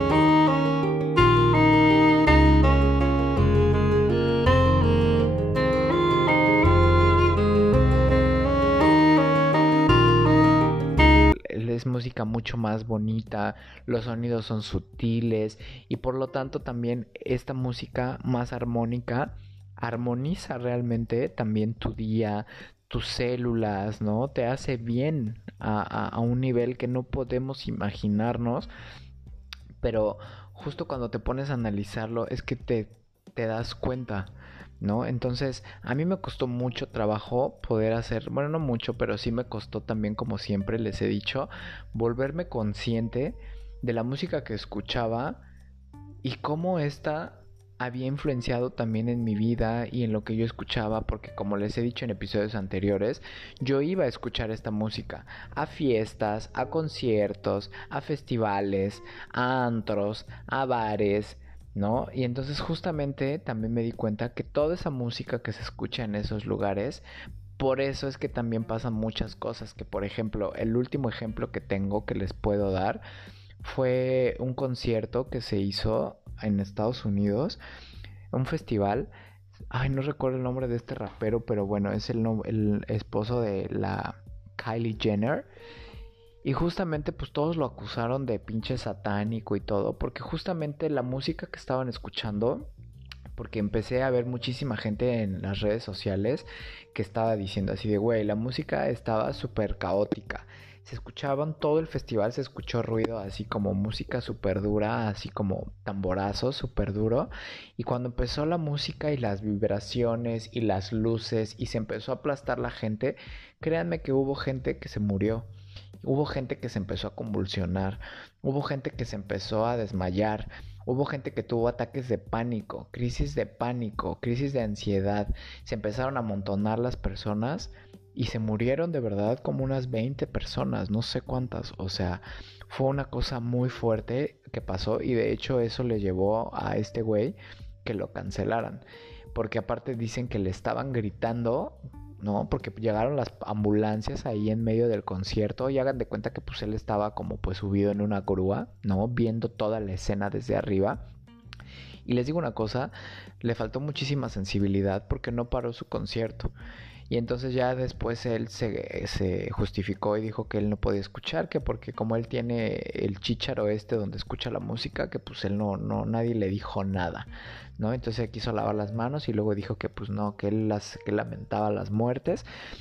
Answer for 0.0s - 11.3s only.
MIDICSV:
0, 0, Header, 1, 4, 480
1, 0, Start_track
1, 0, Tempo, 724638
1, 67, Time_signature, 6, 3, 24, 8
1, 7501, End_track
2, 0, Start_track
2, 0, Title_t, "Tenor saxophone"
2, 0, Program_c, 0, 66
2, 0, Note_on_c, 0, 61, 83
2, 73, Note_on_c, 0, 63, 104
2, 83, Note_off_c, 0, 61, 0
2, 312, Note_on_c, 0, 61, 83
2, 322, Note_off_c, 0, 63, 0
2, 550, Note_off_c, 0, 61, 0
2, 775, Note_on_c, 0, 65, 96
2, 1019, Note_on_c, 0, 63, 93
2, 1029, Note_off_c, 0, 65, 0
2, 1499, Note_off_c, 0, 63, 0
2, 1503, Note_on_c, 0, 63, 98
2, 1729, Note_off_c, 0, 63, 0
2, 1743, Note_on_c, 0, 61, 85
2, 1970, Note_off_c, 0, 61, 0
2, 1991, Note_on_c, 0, 61, 74
2, 2233, Note_on_c, 0, 56, 74
2, 2243, Note_off_c, 0, 61, 0
2, 2471, Note_off_c, 0, 56, 0
2, 2475, Note_on_c, 0, 56, 73
2, 2713, Note_on_c, 0, 58, 67
2, 2723, Note_off_c, 0, 56, 0
2, 2953, Note_off_c, 0, 58, 0
2, 2957, Note_on_c, 0, 60, 89
2, 3195, Note_on_c, 0, 58, 81
2, 3205, Note_off_c, 0, 60, 0
2, 3498, Note_off_c, 0, 58, 0
2, 3678, Note_on_c, 0, 60, 76
2, 3916, Note_on_c, 0, 65, 86
2, 3926, Note_off_c, 0, 60, 0
2, 4160, Note_on_c, 0, 63, 78
2, 4170, Note_off_c, 0, 65, 0
2, 4399, Note_on_c, 0, 65, 103
2, 4409, Note_off_c, 0, 63, 0
2, 4874, Note_off_c, 0, 65, 0
2, 4878, Note_on_c, 0, 56, 77
2, 5121, Note_on_c, 0, 60, 93
2, 5131, Note_off_c, 0, 56, 0
2, 5358, Note_off_c, 0, 60, 0
2, 5363, Note_on_c, 0, 60, 76
2, 5598, Note_on_c, 0, 61, 90
2, 5608, Note_off_c, 0, 60, 0
2, 5833, Note_on_c, 0, 63, 109
2, 5843, Note_off_c, 0, 61, 0
2, 6078, Note_on_c, 0, 61, 90
2, 6088, Note_off_c, 0, 63, 0
2, 6313, Note_off_c, 0, 61, 0
2, 6319, Note_on_c, 0, 63, 84
2, 6537, Note_off_c, 0, 63, 0
2, 6550, Note_on_c, 0, 65, 96
2, 6796, Note_on_c, 0, 63, 88
2, 6806, Note_off_c, 0, 65, 0
2, 7093, Note_off_c, 0, 63, 0
2, 7278, Note_on_c, 0, 63, 102
2, 7501, Note_off_c, 0, 63, 0
2, 7501, End_track
3, 0, Start_track
3, 0, Title_t, "Nylon-string guitar"
3, 0, Program_c, 1, 24
3, 0, Note_on_c, 1, 41, 69
3, 0, Note_on_c, 1, 51, 55
3, 0, Note_on_c, 1, 56, 53
3, 64, Note_off_c, 1, 51, 0
3, 64, Note_on_c, 1, 51, 74
3, 72, Note_on_c, 1, 67, 61
3, 113, Note_off_c, 1, 56, 0
3, 116, Note_off_c, 1, 41, 0
3, 189, Note_on_c, 1, 58, 54
3, 312, Note_on_c, 1, 61, 53
3, 430, Note_off_c, 1, 58, 0
3, 433, Note_on_c, 1, 58, 56
3, 542, Note_off_c, 1, 67, 0
3, 550, Note_on_c, 1, 67, 58
3, 664, Note_off_c, 1, 61, 0
3, 667, Note_on_c, 1, 61, 54
3, 783, Note_off_c, 1, 67, 0
3, 784, Note_off_c, 1, 51, 0
3, 792, Note_on_c, 1, 51, 69
3, 792, Note_on_c, 1, 67, 61
3, 903, Note_off_c, 1, 58, 0
3, 905, Note_on_c, 1, 58, 57
3, 1022, Note_off_c, 1, 61, 0
3, 1025, Note_on_c, 1, 61, 49
3, 1142, Note_off_c, 1, 58, 0
3, 1145, Note_on_c, 1, 58, 67
3, 1252, Note_off_c, 1, 67, 0
3, 1260, Note_on_c, 1, 67, 58
3, 1379, Note_off_c, 1, 61, 0
3, 1382, Note_on_c, 1, 61, 47
3, 1499, Note_off_c, 1, 51, 0
3, 1501, Note_on_c, 1, 49, 67
3, 1504, Note_off_c, 1, 67, 0
3, 1508, Note_on_c, 1, 65, 60
3, 1624, Note_off_c, 1, 58, 0
3, 1626, Note_on_c, 1, 56, 54
3, 1744, Note_off_c, 1, 61, 0
3, 1747, Note_on_c, 1, 58, 52
3, 1863, Note_off_c, 1, 56, 0
3, 1865, Note_on_c, 1, 56, 53
3, 1987, Note_off_c, 1, 65, 0
3, 1990, Note_on_c, 1, 65, 50
3, 2104, Note_off_c, 1, 58, 0
3, 2112, Note_on_c, 1, 58, 50
3, 2224, Note_off_c, 1, 49, 0
3, 2232, Note_off_c, 1, 65, 0
3, 2232, Note_on_c, 1, 49, 63
3, 2235, Note_on_c, 1, 65, 51
3, 2348, Note_off_c, 1, 56, 0
3, 2351, Note_on_c, 1, 56, 58
3, 2463, Note_off_c, 1, 58, 0
3, 2471, Note_on_c, 1, 58, 43
3, 2590, Note_off_c, 1, 56, 0
3, 2593, Note_on_c, 1, 56, 61
3, 2710, Note_off_c, 1, 65, 0
3, 2713, Note_on_c, 1, 65, 55
3, 2829, Note_off_c, 1, 58, 0
3, 2837, Note_on_c, 1, 58, 48
3, 2955, Note_off_c, 1, 65, 0
3, 2955, Note_on_c, 1, 41, 66
3, 2957, Note_on_c, 1, 60, 58
3, 3004, Note_off_c, 1, 49, 0
3, 3004, Note_off_c, 1, 58, 0
3, 3080, Note_off_c, 1, 56, 0
3, 3083, Note_on_c, 1, 51, 52
3, 3203, Note_on_c, 1, 56, 53
3, 3319, Note_on_c, 1, 48, 58
3, 3433, Note_off_c, 1, 60, 0
3, 3441, Note_on_c, 1, 60, 50
3, 3557, Note_off_c, 1, 56, 0
3, 3565, Note_on_c, 1, 56, 47
3, 3673, Note_off_c, 1, 41, 0
3, 3679, Note_off_c, 1, 60, 0
3, 3681, Note_on_c, 1, 41, 74
3, 3687, Note_on_c, 1, 60, 58
3, 3791, Note_off_c, 1, 51, 0
3, 3794, Note_on_c, 1, 51, 61
3, 3914, Note_off_c, 1, 56, 0
3, 3922, Note_on_c, 1, 56, 46
3, 4037, Note_off_c, 1, 48, 0
3, 4045, Note_on_c, 1, 48, 65
3, 4153, Note_off_c, 1, 60, 0
3, 4161, Note_on_c, 1, 60, 56
3, 4272, Note_off_c, 1, 56, 0
3, 4280, Note_on_c, 1, 56, 54
3, 4397, Note_off_c, 1, 41, 0
3, 4399, Note_off_c, 1, 60, 0
3, 4405, Note_on_c, 1, 41, 68
3, 4411, Note_on_c, 1, 60, 59
3, 4521, Note_off_c, 1, 51, 0
3, 4524, Note_on_c, 1, 51, 53
3, 4632, Note_off_c, 1, 56, 0
3, 4640, Note_on_c, 1, 56, 57
3, 4754, Note_off_c, 1, 48, 0
3, 4762, Note_on_c, 1, 48, 57
3, 4874, Note_off_c, 1, 60, 0
3, 4882, Note_on_c, 1, 60, 55
3, 4994, Note_off_c, 1, 56, 0
3, 5002, Note_on_c, 1, 56, 52
3, 5116, Note_off_c, 1, 41, 0
3, 5119, Note_off_c, 1, 60, 0
3, 5123, Note_on_c, 1, 41, 79
3, 5127, Note_on_c, 1, 60, 63
3, 5239, Note_off_c, 1, 51, 0
3, 5242, Note_on_c, 1, 51, 65
3, 5347, Note_off_c, 1, 56, 0
3, 5355, Note_on_c, 1, 56, 51
3, 5477, Note_off_c, 1, 48, 0
3, 5600, Note_off_c, 1, 60, 0
3, 5703, Note_off_c, 1, 56, 0
3, 5711, Note_on_c, 1, 56, 62
3, 5832, Note_off_c, 1, 51, 0
3, 5832, Note_on_c, 1, 51, 80
3, 5836, Note_on_c, 1, 67, 67
3, 5879, Note_off_c, 1, 56, 0
3, 5884, Note_off_c, 1, 41, 0
3, 5953, Note_on_c, 1, 58, 53
3, 6074, Note_on_c, 1, 61, 57
3, 6194, Note_off_c, 1, 58, 0
3, 6196, Note_on_c, 1, 58, 65
3, 6305, Note_off_c, 1, 67, 0
3, 6313, Note_on_c, 1, 67, 64
3, 6436, Note_off_c, 1, 61, 0
3, 6438, Note_on_c, 1, 61, 56
3, 6544, Note_off_c, 1, 51, 0
3, 6550, Note_off_c, 1, 67, 0
3, 6552, Note_on_c, 1, 51, 76
3, 6557, Note_on_c, 1, 67, 65
3, 6674, Note_off_c, 1, 58, 0
3, 6677, Note_on_c, 1, 58, 59
3, 6794, Note_off_c, 1, 61, 0
3, 6797, Note_on_c, 1, 61, 52
3, 6913, Note_off_c, 1, 58, 0
3, 6915, Note_on_c, 1, 58, 67
3, 7020, Note_off_c, 1, 67, 0
3, 7028, Note_on_c, 1, 67, 61
3, 7152, Note_off_c, 1, 61, 0
3, 7155, Note_on_c, 1, 61, 59
3, 7266, Note_off_c, 1, 51, 0
3, 7267, Note_off_c, 1, 67, 0
3, 7269, Note_on_c, 1, 49, 69
3, 7273, Note_on_c, 1, 65, 60
3, 7387, Note_off_c, 1, 58, 0
3, 7390, Note_on_c, 1, 56, 58
3, 7501, Note_off_c, 1, 49, 0
3, 7501, Note_off_c, 1, 56, 0
3, 7501, Note_off_c, 1, 61, 0
3, 7501, Note_off_c, 1, 65, 0
3, 7501, End_track
4, 0, Start_track
4, 0, Title_t, "Fingered electric bass"
4, 0, Program_c, 2, 33
4, 0, Note_on_c, 2, 36, 81
4, 67, Note_off_c, 2, 36, 0
4, 67, Note_on_c, 2, 39, 86
4, 760, Note_off_c, 2, 39, 0
4, 785, Note_on_c, 2, 34, 83
4, 1480, Note_off_c, 2, 34, 0
4, 1509, Note_on_c, 2, 37, 87
4, 2205, Note_off_c, 2, 37, 0
4, 2233, Note_on_c, 2, 29, 78
4, 2929, Note_off_c, 2, 29, 0
4, 2956, Note_on_c, 2, 29, 87
4, 3679, Note_off_c, 2, 29, 0
4, 3679, Note_on_c, 2, 36, 85
4, 4372, Note_off_c, 2, 36, 0
4, 4398, Note_on_c, 2, 29, 92
4, 5090, Note_off_c, 2, 29, 0
4, 5118, Note_on_c, 2, 36, 80
4, 5833, Note_off_c, 2, 36, 0
4, 5833, Note_on_c, 2, 39, 104
4, 6523, Note_off_c, 2, 39, 0
4, 6549, Note_on_c, 2, 34, 88
4, 7241, Note_off_c, 2, 34, 0
4, 7269, Note_on_c, 2, 37, 106
4, 7501, Note_off_c, 2, 37, 0
4, 7501, End_track
0, 0, End_of_file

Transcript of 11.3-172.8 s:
es música mucho más bonita, los sonidos son sutiles y por lo tanto también esta música más armónica armoniza realmente también tu día, tus células, ¿no? Te hace bien a, un nivel que no podemos imaginarnos. Pero justo cuando te pones a analizarlo es que te, te das cuenta, ¿no? Entonces, a mí me costó mucho trabajo poder hacer, bueno, no mucho, pero sí me costó también, como siempre les he dicho, volverme consciente de la música que escuchaba y cómo esta había influenciado también en mi vida y en lo que yo escuchaba, porque como les he dicho en episodios anteriores, yo iba a escuchar esta música a fiestas, a conciertos, a festivales, a antros, a bares, ¿no? Y entonces justamente también me di cuenta que toda esa música que se escucha en esos lugares, por eso es que también pasan muchas cosas, que por ejemplo, el último ejemplo que tengo que les puedo dar fue un concierto que se hizo en Estados Unidos, un festival. Ay, no recuerdo el nombre de este rapero, pero bueno, es el, el esposo de la Kylie Jenner. Y justamente pues todos lo acusaron de pinche satánico y todo, porque justamente la música que estaban escuchando, porque empecé a ver muchísima gente en las redes sociales que estaba diciendo así de, güey, la música estaba súper caótica se escuchaban todo el festival, se escuchó ruido así como música súper dura, así como tamborazo súper duro. Y cuando empezó la música y las vibraciones y las luces y se empezó a aplastar la gente, créanme que hubo gente que se murió. Hubo gente que se empezó a convulsionar, hubo gente que se empezó a desmayar, hubo gente que tuvo ataques de pánico, crisis de pánico, crisis de ansiedad, se empezaron a amontonar las personas y se murieron de verdad como unas 20 personas, no sé cuántas, o sea, fue una cosa muy fuerte que pasó y de hecho eso le llevó a este güey que lo cancelaran, porque aparte dicen que le estaban gritando, ¿no? Porque llegaron las ambulancias ahí en medio del concierto y hagan de cuenta que pues él estaba como pues subido en una grúa, ¿no? Viendo toda la escena desde arriba. Y les digo una cosa, le faltó muchísima sensibilidad porque no paró su concierto. Y entonces ya después él se, justificó y dijo que él no podía escuchar, que porque como él tiene el chicharo este donde escucha la música, que pues él no, no, nadie le dijo nada, ¿no? Entonces él quiso lavar las manos y luego dijo que pues no, que él las, que lamentaba las muertes.